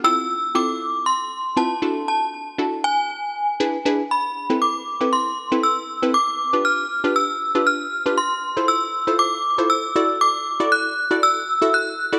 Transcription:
X:1
M:4/4
L:1/16
Q:1/4=118
K:Am
V:1 name="Synth bell"
e'4 d'4 c'4 a4 | a4 z2 ^g8 z2 | b4 d'4 c'4 e'4 | d'4 f'4 e'4 f'4 |
c'4 e'4 d'4 e'4 | d'4 ^f'4 e'4 f'4 |]
V:2 name="Synth stab"
[CEFA]3 z [CEFA]4- [CEFA] z3 [CEFB] z [DE^FA]2- | [DE^FA]3 z [DEFA]4 z4 [DE^GB] z [DEGB] z | z3 [CEAB]3 z [CEAB]3 z [CEAB]3 z [CEAB] | z3 [DFGB]3 z [DFGB]3 z [DFGB]3 z [DFGB] |
z3 [EFAc]3 z [EFAc]3 z [EFAc]3 [E^FAd]2- | [E^FAd]2 z [EFAd]3 z [EFAd]3 z [EFAe]3 z [EFAd] |]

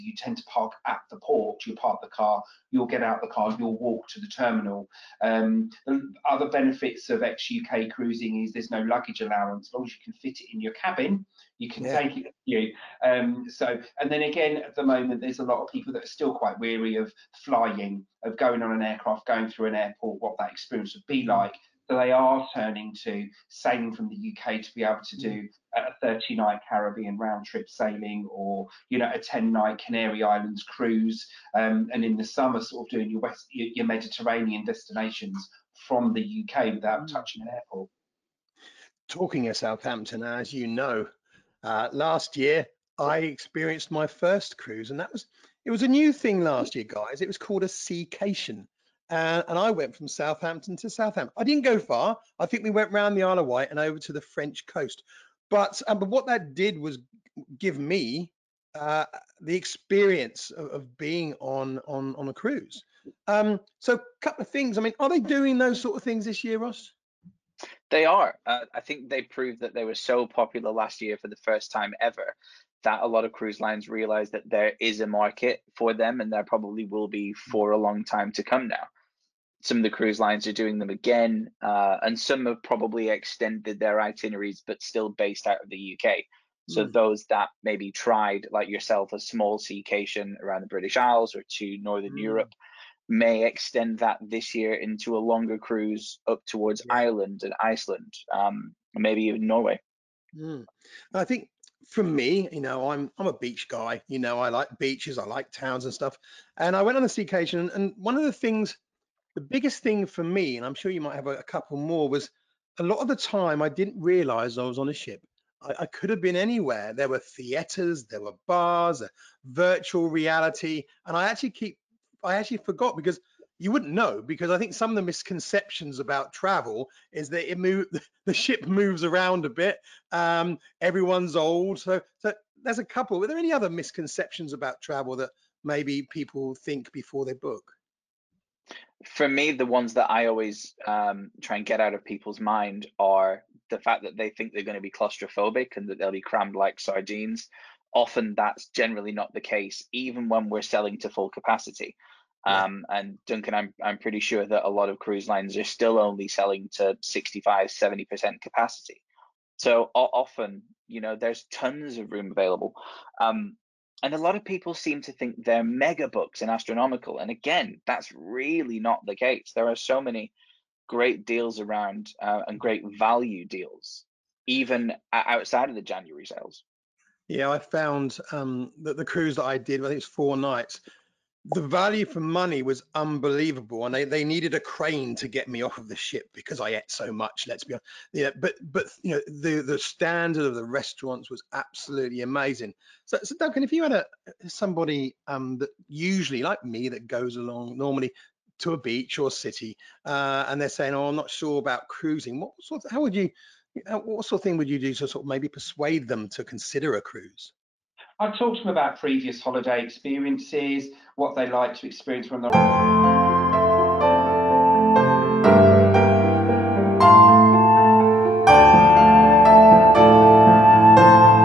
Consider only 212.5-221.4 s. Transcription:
X:1
M:6/8
L:1/16
Q:3/8=40
K:F
V:1 name="Flute"
c'6 a4 z2 | g6 f2 a2 g2 | [K:Dm] a6 a6 |]
V:2 name="Grand piano"
[cg]2 f2 e2 d4 c2 | [GBe]2 [Beg]4 [fac']6 | [K:Dm] [dg]2 f2 e2 [FAd]4 c2 |]
V:3 name="Grand piano"
[F,,,F,,] A, C F A F C A C A, C, A, | [G,,,G,,] G, B, E B, G, A,, A, F A, A F | [K:Dm] D,, F, A, D A, F, A,, A, F, A,, F, A,, |]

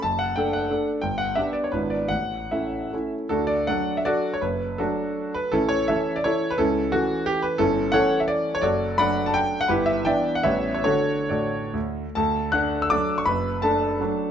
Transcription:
X:1
M:3/4
L:1/16
Q:1/4=166
K:D
V:1 name="Grand piano"
a2 f2 g2 f4 z2 | g2 f2 e2 d c B2 d2 | f4 e6 z2 | [DFA]2 d2 [Adf]3 e [FAd]3 c |
B4 [DFA]6 B2 | [CEA]2 c2 [Ace]3 d [EAc]3 B | [CEA]4 F4 G2 B2 | [CEA]4 [Acf]3 e d3 c |
[FAd]4 [dfb]3 a g3 f | [EGB]2 e2 [deg]3 f [Bce]3 c | [FAc]4 [FAd]4 z4 | [Aa]4 [ff']3 e' [dd']3 c' |
[Bb]4 [Aa]8 |]
V:2 name="Grand piano"
F,,,4 [A,DA]4 [A,DA]4 | G,,,4 [B,DG]4 [^G,,,B,DE]4 | A,,,4 [A,CE]4 [A,CE]4 | D,,4 [F,A,D]8 |
F,,,4 [F,A,]8 | A,,,4 [E,A,C]8 | C,,4 [E,A,C]8 | G,,,4 [E,A,C]8 |
F,,,4 [F,A,D]8 | G,,,4 [E,B,D]4 [A,,,G,B,C]4 | [D,A,D]4 A,,4 D,,4 | D,,4 [A,D]4 [F,A,D]4 |
F,,,4 [A,D]4 [F,A,D]4 |]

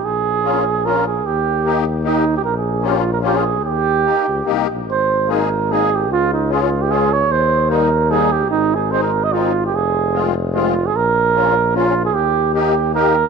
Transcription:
X:1
M:3/4
L:1/16
Q:"Swing" 1/4=148
K:Ebmix
V:1 name="Flugelhorn"
A8 B2 A2 | G4- G z3 E3 G | B A3 (3G2 F2 B2 G A3 | G8- G2 z2 |
c4 B4 A2 G2 | F2 E2 A F2 G A2 d2 | c4 B4 A2 G2 | E2 A2 c B2 e F3 G |
A4- A z3 F3 A | B8 F3 A | G4 G4 B4 |]
V:2 name="Accordion"
z4 [B,DF]2 z2 [B,DF]2 z2 | z4 [B,EG]2 z2 [B,EG]2 z2 | z4 [B,DF]2 z2 [B,DF]2 z2 | z4 [B,EG]2 z2 [B,EG]2 z2 |
z4 [B,EA]2 z2 [B,EA]2 z2 | z4 [A,DF]2 z2 [A,DF]2 z2 | z4 [G,B,E]2 z2 [G,B,E]2 z2 | z4 [A,CE]2 z2 [A,CE]2 z2 |
z4 [A,CF]2 z2 [A,CF]2 z2 | z4 [B,DF]2 z2 [B,DF]2 z2 | z4 [B,EG]2 z2 [B,EG]2 z2 |]
V:3 name="Tuba" clef=bass
B,,,12 | E,,12 | B,,,12 | E,,6 D,,2 C,,2 B,,,2 |
A,,,12 | D,,12 | E,,12 | A,,,12 |
F,,,12 | B,,,12 | E,,12 |]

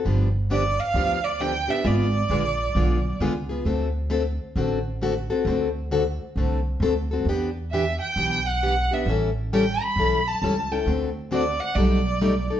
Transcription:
X:1
M:4/4
L:1/8
Q:"Swing" 1/4=133
K:Dmix
V:1 name="Violin"
z2 d =f2 d g e | d6 z2 | z8 | z8 |
z2 e g2 f2 e | z2 g b2 a2 g | z2 d f d3 z |]
V:2 name="Steel-string acoustic guitar"
[D,=F,B,DG] z [D,F,B,DG] z [D,F,B,DG] z [D,F,B,DG] [B,DG] | [D,^G,B,^E^G] z [D,G,B,EG] z [D,G,B,EG] z [D,G,B,EG] [B,EG] | [D,A,CFA] z [D,A,CFA] z [D,A,CFA] z [D,A,CFA] [CFA] | [D,A,CFA] z [D,A,CFA] z [D,A,CFA] z [D,A,CFA] [CFA] |
[E,B,DG] z [E,B,DG] z [E,B,DG] z [E,B,DG] [B,DG] | [E,G,^CEA] z [E,G,CEA] z [E,G,CEA] z [E,G,CEA] [CEA] | [D,A,CFA] z [D,A,CFA] z [B,,G,A,^DA] z [B,,G,A,DA] [A,DA] |]
V:3 name="Upright bass" clef=bass
G,,,4 D,,4 | ^G,,,2 _B,,,2 =B,,,2 ^C,,2 | D,,4 A,,,4 | D,,4 C,,2 D,,2 |
E,,4 B,,,4 | A,,,4 B,,,2 ^C,,2 | D,,4 B,,,4 |]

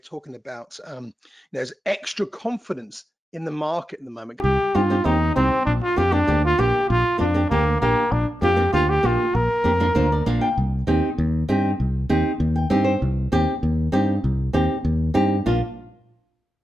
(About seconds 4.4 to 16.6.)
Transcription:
X:1
M:4/4
L:1/8
Q:1/4=196
K:Cdor
V:1 name="Trumpet"
G2 F2 E2 C2 | D F G D2 F G2 | F2 D2 B,2 B,2 | D z G2 F G F2 |
B6 z2 | z8 | z8 | z8 |
z8 | z8 |]
V:2 name="Nylon-string guitar"
z2 [CEG] [CEG] [CEG] z [CEG] z | z2 [B,DF] [B,DG] [B,DG] z [B,DG] z | z2 [B,DF] [B,DG] [B,DG] z [B,DG] z | z2 [B,DF] [B,DF] [B,DG] z [B,DG] z |
z2 [B,DG] [B,DFB] [B,DFc] d [B,DFf] g | z2 [CEG] z3 [CEG] z | z2 [CEG] z2 g [CEGe] c | z2 [CEG] z3 [CEG] z |
z2 [CEG] z3 [CEG] z | [B,DF] z6 z |]
V:3 name="Fingered electric bass" clef=bass
C,, z G,,2 E,,2 C,, z | B,,, z F,,2 D,,2 B,,, z | B,,, z F,,2 D,,2 B,,, z | B,,, z F,,2 D,,2 B,,, z |
B,,, z F,,2 D,,2 B,,, z | C,,2 E,, z E,,2 G,,2 | C,,2 E,, z E,,2 G,,2 | C,,2 E,, z E,,2 G,,2 |
C,,2 E,, z E,,2 G,,2 | B,,, z6 z |]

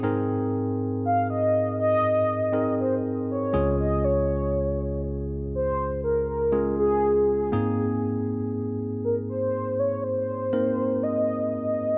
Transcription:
X:1
M:4/4
L:1/16
Q:1/4=60
K:Ab
V:1 name="Soft synth lead"
z4 f e2 e4 c2 d2 e | d4 z2 c2 B B2 A3 z2 | z4 B c2 d c4 e2 e2 |]
V:2 name="Tine electric piano"
[CEAB]8 z2 [CEAB]4 [A,DFA]2- | [A,DFA]6 z4 [A,DFA]4 [B,CEA]2- | [B,CEA]6 z4 [B,CEB]6 |]
V:3 name="Tine electric piano" clef=bass
A,,12- A,,2 [D,,D,]2- | [D,,D,]12- [D,,D,]2 A,,2- | A,,12- A,,2 z2 |]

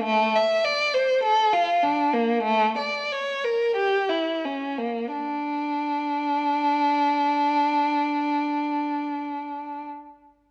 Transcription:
X:1
M:4/4
L:1/16
Q:1/4=45
K:Aphr
V:1 name="Violin"
A, e d c A F D B, A, d ^c B G E ^C B, | D16 |]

